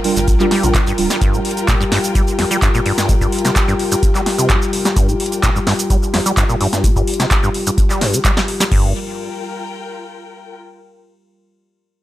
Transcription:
Already playing: G3 F4 A#4 G5
0.04 G3 D4 F4 A#4, open hi-hat
0.16 G1 G2, closed hi-hat, shaker
0.28 A#1, kick, closed hi-hat, shaker
0.40 G3 D4 F4 A#4, clap, shaker
0.51 G3, snare, open hi-hat
0.63 A#1 G2 G3 D4 F4 A#4, closed hi-hat, shaker
0.74 C3, kick, clap, closed hi-hat, shaker
0.87 G2, shaker
0.98 D1 G3 D4 F4 A#4, open hi-hat
1.10 G3, snare, shaker
1.21 G2 G4, kick, closed hi-hat, shaker
1.34 A2, shaker
1.45 open hi-hat
1.51 closed hi-hat
1.57 closed hi-hat, shaker
1.68 A#2, kick, clap, closed hi-hat, shaker
1.81 G2, shaker
1.92 G2, snare, open hi-hat
2.04 closed hi-hat, shaker
2.15 G3, kick, closed hi-hat, shaker
2.28 shaker
2.39 F2, snare, open hi-hat
2.51 G3, closed hi-hat, shaker
2.62 G2, kick, clap, closed hi-hat, shaker
2.74 A#2, shaker
2.86 G2, open hi-hat
2.98 G2, snare, closed hi-hat, shaker
3.09 A#2, kick, closed hi-hat, shaker
3.21 G2, kick, shaker
3.32 open hi-hat
3.39 closed hi-hat
3.45 C3, snare, closed hi-hat, shaker
3.56 kick, clap, closed hi-hat, shaker
3.68 G2, shaker
3.79 open hi-hat
3.92 G2, closed hi-hat, shaker
4.03 kick, closed hi-hat, shaker
4.15 G3, clap, shaker
4.26 snare, open hi-hat
4.38 C3, closed hi-hat, shaker
4.50 F2, kick, clap, closed hi-hat, shaker
4.62 shaker
4.73 open hi-hat
4.85 G3, snare, closed hi-hat, shaker
4.96 G2, kick, closed hi-hat, shaker
5.09 A2, shaker
5.20 open hi-hat
5.26 closed hi-hat
5.32 closed hi-hat, shaker
5.43 A#2, kick, clap, closed hi-hat, shaker
5.56 G2, shaker
5.67 G2, snare, open hi-hat
5.79 closed hi-hat, shaker
5.90 G3, kick, closed hi-hat, shaker
6.03 shaker
6.14 F2, snare, open hi-hat
6.26 G3, closed hi-hat, shaker
6.37 G2, kick, clap, closed hi-hat, shaker
6.49 A#2, shaker
6.61 G2, open hi-hat
6.73 G2, snare, closed hi-hat, shaker
6.84 A#2, kick, closed hi-hat, shaker
6.96 G2, kick, shaker
7.07 open hi-hat
7.14 closed hi-hat
7.20 C3, snare, closed hi-hat, shaker
7.31 kick, clap, closed hi-hat, shaker
7.43 G2, shaker
7.54 open hi-hat
7.67 G2, closed hi-hat, shaker
7.78 kick, closed hi-hat, shaker
7.90 G3, clap, shaker
8.01 G2, snare, open hi-hat
8.13 D3, closed hi-hat, shaker
8.25 G3, kick, clap, closed hi-hat, shaker
8.37 G3, snare, shaker
8.48 open hi-hat
8.60 G3, snare, closed hi-hat, shaker
8.71 G1 G2 G3 F4 A#4, kick, crash
8.79 A#4
8.86 G5

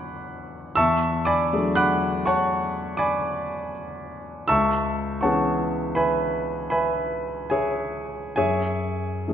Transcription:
Already playing: F#3 B3 D4 A4 F#5 G#5 B5 C#6 D6 E6 F#6 G#6
0.76 E2 E5 A5 C#6 E6
1.25 D5 G#5 B5 D6
1.53 F#3 A3 D4 G#4
1.75 F#5 B5 D6 F#6
2.26 C#5 F#5 A5 C#6
2.97 D5 G#5 B5 D6
4.48 C#2 E5 A5 C#6 E6
5.21 E3 B3 C#4 C#5 F#5 A5 C#6
5.25 G#4
5.95 B4 E5 G#5 B5
6.70 B4 E5 G#5 B5
7.50 G#4 C#5 E5 G#5
8.36 F#2 G#4 C#5 E5 G#5
9.28 E3 A3 C#4 G#4

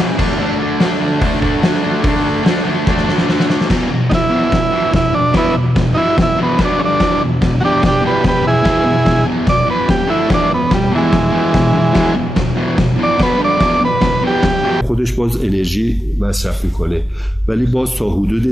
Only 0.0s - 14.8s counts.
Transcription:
Already playing: E2
0.00 B2 E3
0.17 A3 D4, kick, crash
0.21 D3
0.39 D3 A3
0.43 D4
0.59 D4
0.64 A3
0.80 D3, snare, open hi-hat
0.84 A3 D4
1.00 A3 D4
1.05 D3
1.20 D3 A3, kick, open hi-hat
1.25 D4
1.41 A3 D4, kick
1.45 D3
1.61 D3 A3 D4, snare, open hi-hat
1.82 D4
1.86 A3
2.03 D3 A3, kick, open hi-hat
2.08 D4
2.24 D4
2.29 A3
2.43 D3 A3, snare, open hi-hat
2.48 D4
2.64 A3 D4
2.69 D3
2.86 D3 A3, kick, snare
2.90 D4
2.97 snare
3.05 A3 D4, snare
3.10 D3
3.18 snare
3.26 D3 A3, snare
3.31 D4
3.40 snare
3.47 D4, snare
3.51 A3
3.61 snare
3.68 E2 B2 E3, kick, snare, crash
3.89 E2 B2
4.09 E2 B2 D#4, kick, snare, crash
4.15 E4
4.30 E2 B2 E3
4.50 E2 B2, kick, snare, crash
4.71 E2 B2 E3
4.92 E2 B2 E4, kick, snare, crash
5.13 E2 B2 D4
5.33 E2 B2 E3, kick, snare, crash
5.37 B3 E4
5.54 E2 B2
5.76 E2 B2, kick, snare, crash
5.94 E2 B2 E3 D#4 E4
6.17 E2 B2, kick, snare, crash
6.22 E4
6.36 E2 B2 E3
6.43 B3
6.58 B2 F#3 B3, kick, snare, crash
6.65 D4
6.79 G2 D3 G3 C#4
6.85 D4
7.00 E2 B2 E3, kick, snare, crash
7.22 E2 B2
7.41 E2 B2, kick, snare, crash
7.61 E2 B2 E3 F#4
7.65 D4 G4
7.82 E2 B2 D4, kick, snare, crash
7.88 G4
8.01 E2 B2 E3
8.06 G4 B4
8.23 E2 B2, kick, snare, crash
8.28 G4 B4
8.43 E2 B2
8.47 E4 G#4
8.63 E2 B2 E3, kick, snare, crash
8.84 E2 B2
9.05 E2 B2, kick, snare, crash
9.25 E2 B2 E3
9.47 E2 B2 D5, kick, snare, crash
9.66 E2 B2 E3
9.70 B4
9.88 E2 B2 G4, kick, snare, crash
10.07 D3 A3 D4 E4
10.28 E2 B2 E3, kick, snare, crash
10.34 D4
10.50 E2 B2
10.54 B3
10.71 E2 B2 G3, kick, snare, crash
10.90 E2 B2 E3
10.96 E3 G#3
11.11 E2 B2, kick, snare, crash
11.31 E2 B2 E3
11.54 E2 B2, kick, snare, crash
11.73 E2 B2
11.93 E2 B2 E3, kick, snare, crash
12.15 E2 B2
12.36 E2 B2, kick, snare, crash
12.56 E2 B2 E3
12.76 E2 B2, kick, snare, crash
12.96 E2 B2 E3
13.03 D5
13.16 B2 F#3 B3, kick, crash
13.20 B4, snare
13.38 G2 D3 G3
13.44 D5
13.57 E2 B2 E3, kick, snare, crash
13.79 E2 B2
13.85 B4
14.00 E2 B2, kick, snare, crash
14.22 E2 B2 E3
14.27 G4
14.42 E2 B2, kick, snare, crash
14.63 E2 B2 E3

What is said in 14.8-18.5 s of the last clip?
خودش باز انرژی مصرف می‌کنه. ولی باز تا حدود